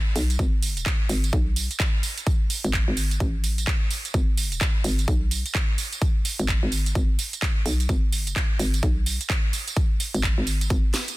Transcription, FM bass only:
0.16 B1
0.39 G#1
1.09 G#1
1.33 B1
2.64 G#1
2.88 G#1
3.20 A1
4.14 G#1
4.84 G#1
5.08 B1
6.39 G#1
6.63 G#1
6.95 G#1
7.66 B1
7.89 G#1
8.59 G#1
8.83 B1
10.14 G#1
10.38 G#1
10.70 G#1

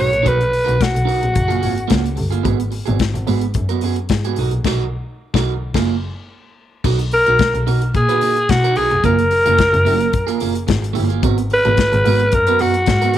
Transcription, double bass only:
0.00 B1
0.13 A#1
0.26 B1
0.68 B1
0.95 B1
1.23 A#1
1.36 F#1
1.63 G#1
1.90 C#2
2.18 G1
2.45 G#1
2.87 G#1
3.14 G#1
3.27 G#2
3.55 F#2
3.82 F#2
4.10 G#2
4.37 B1
4.51 A#1
4.64 B1
5.34 B1
5.75 F#1
6.84 B1
7.26 B1
7.54 B1
7.67 B2
7.94 A#2
8.21 A#2
8.49 B2
8.76 B1
8.91 F1
9.04 F#1
9.45 F#1
9.73 F#1
9.86 F#2
10.41 F#1
10.68 G#1
10.96 G1
11.23 G#1
11.65 G#1
11.92 G#1
12.05 G#2
12.33 F#2
12.60 F#2
12.88 G#2

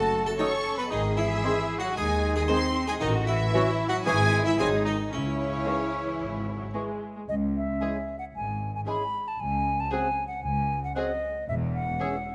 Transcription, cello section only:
Already playing: F#4
0.39 A4
0.92 G#4
1.97 D#4
3.02 F#4
3.54 E4
4.07 E4
4.59 D#4
5.13 E4
7.28 C#2
8.34 G#2
9.40 C#2
10.44 C#2
11.49 E2

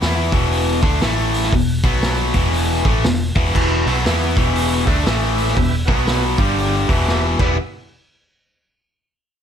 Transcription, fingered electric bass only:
0.00 E2
0.32 E1
0.83 D2
1.01 A1
1.52 E1
1.83 B1
2.34 E1
2.85 A1
3.04 E1
3.36 E1
3.55 E1
3.86 B1
4.05 E2
4.37 E1
4.87 D2
5.06 A1
5.56 E1
5.88 B1
6.38 G1
6.89 E1
7.39 E1

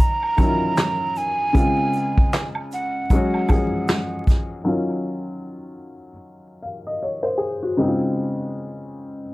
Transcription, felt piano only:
Already playing: D#3 F#3 C#4 F4
0.37 D#3 F#3 C#4 E4
0.47 F4
1.53 C#3 G#3 C4
1.57 F4
3.11 F#3 G#3 C#4
3.15 F#4
3.48 F3 G#3 C#4 G#4
4.64 D#3 F#3 C#4 F4
6.62 F5
6.87 D#5
7.03 C#5
7.23 C5
7.38 G#4
7.63 F#4
7.77 C#3 G#3 C4 D#4
7.88 F4

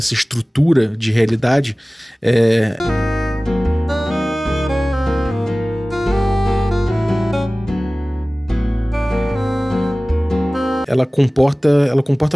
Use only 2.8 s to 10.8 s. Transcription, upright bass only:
2.85 G#1
3.65 D#2
4.45 C#2
5.25 G#1
6.06 G1
6.86 A1
7.68 D2
8.48 A1
9.29 G#1
10.09 D#2

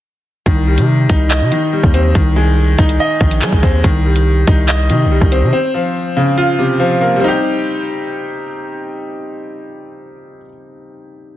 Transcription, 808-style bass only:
0.46 C2
0.78 C3
1.10 C2
1.41 C3
1.83 D#2
2.15 C2
2.79 C2
3.21 A#1
3.42 G3
3.52 C2
3.63 D#2
3.84 C2
4.47 C2
4.90 C3
5.06 C2
5.21 C2
5.42 C3

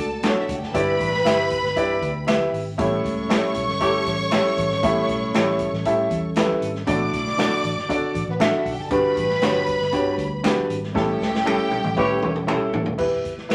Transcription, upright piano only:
0.23 D4 F#4 A4 C#5
0.74 G2 E4 G4 B4 D5
1.25 E4 G4 B4 E5
1.76 E4 G4 B4 D5
2.27 E4 G4 B4 E5
2.78 A2 E4 G4 A4 C#5
3.29 E4 G4 A4 C#5
3.80 E4 G4 A4 C#5
4.31 E4 G4 A4 C#5
4.83 A2 E4 G4 A4 E5
5.34 E4 G4 A4 C#5
5.86 E4 G4 A4 E5
6.36 E4 G4 A4 B4
6.87 A2 D4 F#4 A4 D5
7.38 D4 F#4 A4 D5
7.89 D4 F#4 A4 D5
8.40 D4 F#4 A4 E5
8.90 G2 D4 F#4 G4 B4
9.42 D4 F#4 G4 C#5
9.92 D4 F#4 G4 C#5
10.43 D4 F#4 G4 B4
10.94 A2 C#4 E4 G4 A4
11.45 C#4 E4 G4 A4
11.96 C#4 E4 G4 B4
12.47 C#4 E4 G4 A4
12.98 E3 B3 E4 G4 B4
13.49 B3 E4 G4 B4

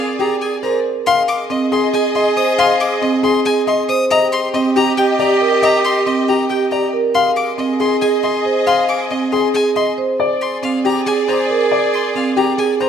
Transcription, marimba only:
0.19 G#4
0.63 A#4
1.50 C4
1.94 G#4
2.37 C5
3.02 C4
3.46 G#4
3.89 C5
4.54 C4
4.97 G4
5.41 A#4
6.06 C4
6.50 G4
6.93 A#4
7.58 C4
8.02 G#4
8.45 C5
9.11 C4
9.54 G#4
9.98 C5
10.63 C4
11.06 G#4
11.50 A#4
12.15 C4
12.58 G#4

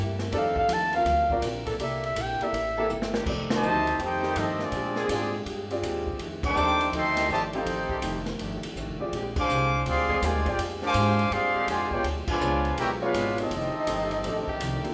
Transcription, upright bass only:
Already playing: G2
0.32 F2
0.68 D#2
1.05 D2
1.43 A#1
1.79 C2
2.16 A#1
2.41 muted upright bass stroke
2.52 A1
2.91 G1
3.26 F1
3.63 D2
3.99 F2
4.36 G2
4.72 A#2
5.09 G#2
5.46 G2
5.82 D#2
6.19 F2
6.56 D#2
6.92 D2
7.28 G1
7.65 A1
8.02 F1
8.39 G1
8.64 muted upright bass stroke
8.76 A1
8.87 F1
9.00 D#1
9.13 A#1
9.49 C2
9.86 D2
10.22 D#2
10.35 D2
10.46 A#1
10.58 F2
10.94 G#2
11.31 G2
11.55 muted upright bass stroke
11.67 F2
11.91 muted upright bass stroke
12.04 D2
12.27 muted upright bass stroke
12.40 C#2
12.77 B1
13.14 G#1
13.50 F1
13.87 G1
14.24 A1
14.48 muted upright bass stroke
14.60 C2
14.84 muted upright bass stroke

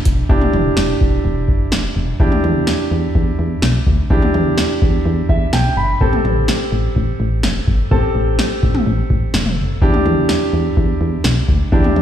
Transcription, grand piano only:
Already playing: D4 E4 G4
0.29 D4 E4 G4
2.20 D4 E4 G4
4.11 D4 E4 G4
5.29 E5
5.53 G5
5.77 B5
6.01 C4 G4 A4
7.91 C4 G4 A4
9.82 D4 E4 G4
11.72 D4 E4 G4

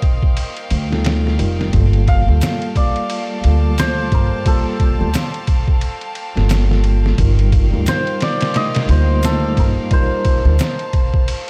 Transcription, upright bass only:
0.71 D2
1.40 F1
1.74 G1
2.28 D2
3.44 D2
4.12 G1
5.01 D2
6.37 G1
7.18 G1
7.74 D2
8.89 D2
9.57 G1
10.45 D2

